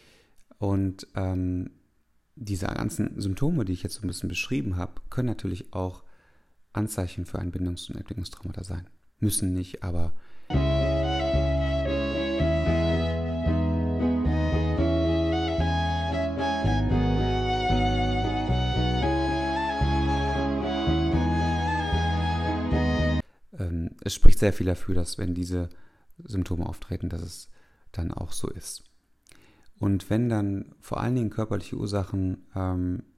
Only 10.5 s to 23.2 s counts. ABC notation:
X:1
M:4/4
L:1/16
Q:1/4=113
K:C#m
V:1 name="Violin"
e4 f e3 e2 c4 e2- | e6 z6 d4 | e4 f e g4 e2 g2 g2 | f12 f4 |
g4 a g3 g2 z2 f4 | g4 a g3 g2 z2 d4 |]
V:2 name="String section"
z16 | z16 | z16 | z16 |
[C,CEG]16 | [E,B,DG]16 |]
V:3 name="Steel-string acoustic guitar"
[C,G,CEG]2 [G,CEG]4 [G,CEG]4 [G,CEG]2 [G,CEG]2 [G,CEG]2 | [E,G,B,DG]2 [G,B,G]4 [G,B,DG]4 [G,B,DG]2 [G,B,DG]2 [G,B,DG]2 | [E,G,CEG]2 [G,CEG]4 [G,CEG]4 [G,CEG]2 [G,CEG]2 [F,B,DG]2 | [G,,D,F,B,DG]2 [F,B,DG]4 [F,B,DG]4 [F,B,DG]2 [F,B,DG]2 [F,B,DG]2 |
[C,G,CEG]2 [G,CEG]4 [G,CEG]4 [G,CEG]2 [G,CEG]2 [G,CEG]2 | [E,G,B,DG]2 [G,B,DG]4 [G,B,DG]4 [G,B,DG]2 [G,B,DG]2 [G,B,DG]2 |]
V:4 name="Fingered electric bass" clef=bass
C,,6 C,,8 D,,2 | E,,6 E,,6 D,,2 D,,2 | E,,6 E,,8 G,,,2 | G,,,6 G,,,6 B,,,2 B,,,2 |
C,,6 C,,8 D,,2 | E,,6 E,,6 D,,2 D,,2 |]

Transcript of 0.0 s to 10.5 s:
Und ähm, diese ganzen Symptome, die ich jetzt so ein bisschen beschrieben habe, können natürlich auch Anzeichen für ein Bindungs- und Entwicklungstraumata sein. Müssen nicht, aber